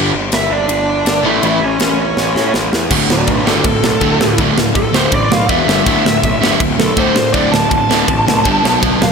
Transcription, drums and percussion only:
0.32 snare loud
0.32 ride medium
0.69 ride medium
1.06 snare loud
1.06 ride medium
1.43 ride medium
1.80 snare loud
1.80 ride medium
2.17 snare medium
2.36 snare medium
2.54 snare medium
2.73 snare loud
2.91 kick loud
2.91 crash loud
2.91 crash medium
3.10 snare loud
3.27 kick medium
3.27 crash medium
3.47 snare loud
3.64 kick loud
3.64 crash medium
3.84 snare loud
4.01 kick medium
4.01 crash medium
4.21 snare loud
4.38 kick loud
4.38 crash medium
4.58 snare loud
4.75 kick loud
4.75 crash medium
4.94 snare loud
5.12 kick loud
5.12 crash medium
5.32 snare loud
5.49 kick loud
5.49 crash medium
5.69 snare loud
5.86 kick loud
5.86 crash medium
6.06 snare loud
6.24 kick loud
6.24 crash medium
6.43 snare loud
6.60 kick loud
6.60 crash medium
6.80 snare loud
6.97 kick loud
6.97 crash medium
7.16 snare loud
7.34 kick loud
7.34 crash medium
7.54 snare loud
7.71 kick loud
7.71 crash medium
7.91 snare loud
8.08 kick loud
8.08 crash medium
8.28 snare loud
8.45 kick loud
8.45 crash medium
8.65 snare loud
8.83 kick loud
8.83 crash medium
9.02 snare loud

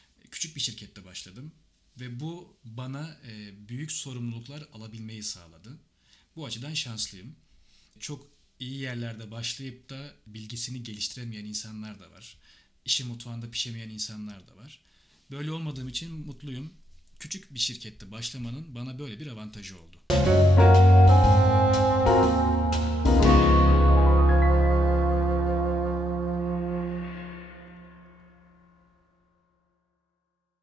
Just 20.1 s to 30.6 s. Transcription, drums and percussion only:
20.25 open hi-hat soft
20.74 cross-stick medium
20.74 closed hi-hat soft
21.07 open hi-hat soft
21.24 open hi-hat soft
21.73 closed hi-hat soft
22.06 open hi-hat soft
22.23 open hi-hat soft
22.72 cross-stick medium
22.72 closed hi-hat soft
23.05 kick soft
23.05 open hi-hat soft
23.22 kick soft
23.22 crash medium
23.55 cymbal swell soft

